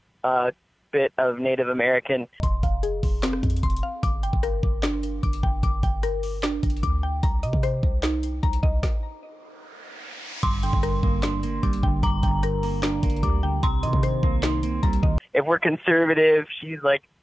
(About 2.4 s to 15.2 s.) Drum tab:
CC |------------------------------------------------|------------------------------------------------|------------------------------------------------|------------------------------------------------|
HH |x-----x-----x-----o-----x-----x-x-x-x-x-x-------|x-----x-----x-----------x-----x-----x--x--------|x-----x-----x-----o-----x-----x-x-x-x-----------|x-----x-----x-----------x-----x-----x--x--------|
CP |------------------------x-----------------------|------------------------x-----------------------|------------------------x-----------------------|------------------------x-----------------------|
SD |------------------------o--r--------------------|------------r-----------o-----------------------|------------r-----------o-----------------------|------------r-----------o-----------------------|
BD |o-----o-----------o-----------o-----o-----------|o--------o--------o-----------------o-----o-----|o-----o-----------------------o-----o-----------|o--------o--------o-----------------o-----o-----|

CC |------------------------------------------------|x-----------------------------------------------|------------------------------------------------|------------------------------------------------|
HH |------------------------------------------------|x-----x-----x-----------x-----x-----x--x--------|x-----x-----x-----o-----x-----x-x-x-x-----------|x-----x-----x-----------x-----x-----x--x--------|
CP |------------------------------------------------|------------------------x-----------------------|------------------------x-----------------------|------------------------x-----------------------|
SD |o-----------------------------------------------|------------r-----------o-----------------------|------------r-----------o-----------------------|------------r-----------o-----------------------|
BD |o-----------------------------------------------|o--------o--------o-----------------o-----o-----|o-----o-----------------------o-----o-----------|o--------o--------o-----------------o-----o-----|